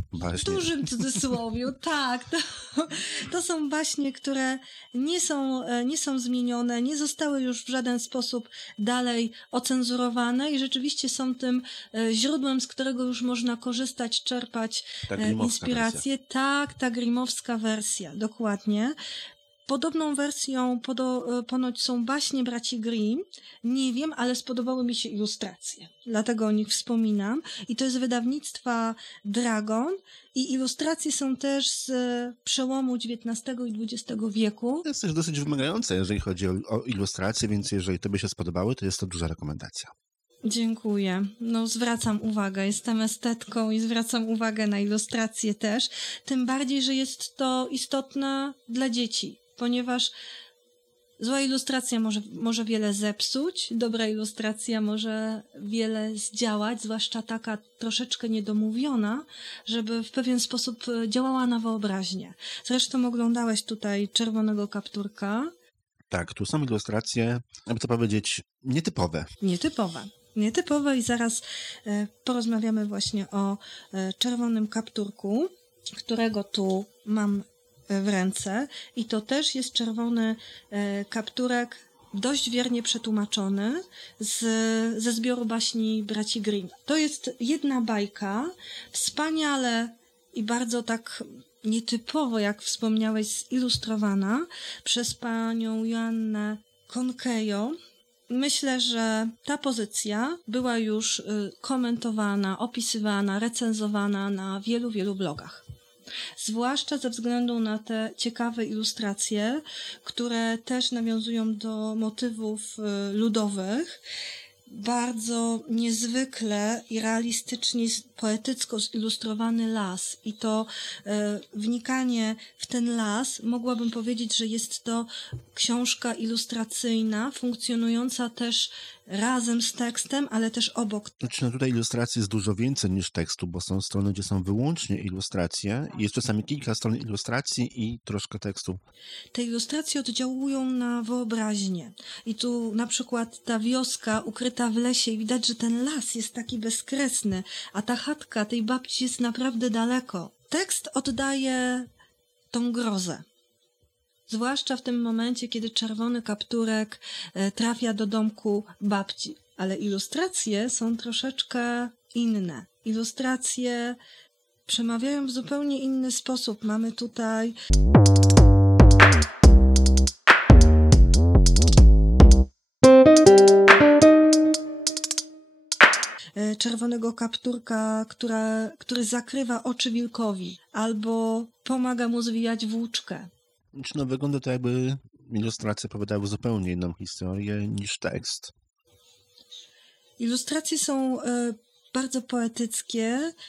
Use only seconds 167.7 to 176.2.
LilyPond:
<<
  \new Staff \with { instrumentName = "Nylon-string guitar" } { \time 4/4 \key c \minor \tempo 4 = 141 r1 | r1 | r1 | <c' c''>8 <ees' ees''>8 <g g'>4~ <g g'>16 <d' d''>8 <ees' ees''>4~ <ees' ees''>16 |
r1 | }
  \new Staff \with { instrumentName = "808-style bass" } { \clef bass \time 4/4 \key c \minor g,,16 d,16 g,4 g,4 g,8. d,16 r8 | c,4. r4 ees,4 f,,8 | f,8 f,,8 f,16 f,,16 aes,,8. c,16 c,8 r4 | r1 |
r1 | }
  \new DrumStaff \with { instrumentName = "Drums" } \drummode { \time 4/4 hh8. hh16 \tuplet 3/2 { hh16 hh16 hh16 <hh bd>16 r16 r16 } r8 bd16 hh16 hc16 hh16 hh8 | <hh bd>8. hh16 hh16 hh16 hh8 hc8 bd16 hh16 r8 <hh bd>8 | hh8. hh16 hh32 hh32 hh32 hh32 <hh bd>8 r8 bd16 hh16 r4 | hh8. hh16 hh16 hh16 hh8 hc8. hh16 r8 hh8 |
hh8. hh16 \tuplet 3/2 { hh16 hh16 hh16 hh16 r16 r16 } r8. hh16 hc16 hh16 hh8 | }
>>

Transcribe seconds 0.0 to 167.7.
W dużym cudzysłowiu, tak. To, to są baśnie, które nie są, e, nie są zmienione, nie zostały już w żaden sposób dalej ocenzurowane i rzeczywiście są tym e, źródłem, z którego już można korzystać, czerpać Ta e, grimowska inspiracje. Tak, ta grimowska wersja, dokładnie. Podobną wersją podo, e, ponoć są baśnie braci Grimm. Nie wiem, ale spodobały mi się ilustracje. Dlatego o nich wspominam. I to jest wydawnictwa Dragon. I ilustracje są też z przełomu XIX i XX wieku. To jest też dosyć wymagające, jeżeli chodzi o, o ilustracje, więc jeżeli to by się spodobały, to jest to duża rekomendacja. Dziękuję. No, zwracam uwagę. Jestem estetką i zwracam uwagę na ilustracje też. Tym bardziej, że jest to istotne dla dzieci, ponieważ zła ilustracja może, może wiele zepsuć, dobra ilustracja może wiele zdziałać, zwłaszcza taka troszeczkę niedomówiona, żeby w pewien sposób e, działała na wyobraźnię. Zresztą oglądałeś tutaj czerwonego kapturka. Tak, tu są ilustracje, jakby to powiedzieć, nietypowe. Nietypowe. Nietypowe i zaraz e, porozmawiamy właśnie o e, czerwonym kapturku, którego tu mam w ręce i to też jest czerwony e, kapturek dość wiernie przetłumaczony z, ze zbioru baśni braci Grimm. To jest jedna bajka, wspaniale i bardzo tak nietypowo, jak wspomniałeś, zilustrowana przez panią Joannę Konkejo. Myślę, że ta pozycja była już y, komentowana, opisywana, recenzowana na wielu, wielu blogach. Zwłaszcza ze względu na te ciekawe ilustracje, które też nawiązują do motywów y, ludowych. Bardzo niezwykle i realistycznie, poetycko zilustrowany las. I to e, wnikanie w ten las, mogłabym powiedzieć, że jest to książka ilustracyjna, funkcjonująca też razem z tekstem, ale też obok Znaczy, no tutaj ilustracji jest dużo więcej niż tekstu, bo są strony, gdzie są wyłącznie ilustracje. Jest czasami kilka stron ilustracji i troszkę tekstu. te ilustracje oddziałują na wyobraźnię. I tu na przykład ta wioska ukryta w lesie i widać, że ten las jest taki bezkresny, a ta chatka tej babci jest naprawdę daleko. Tekst oddaje tą grozę. Zwłaszcza w tym momencie, kiedy czerwony kapturek e, trafia do domku babci. Ale ilustracje są troszeczkę inne. Ilustracje przemawiają w zupełnie inny sposób. Mamy tutaj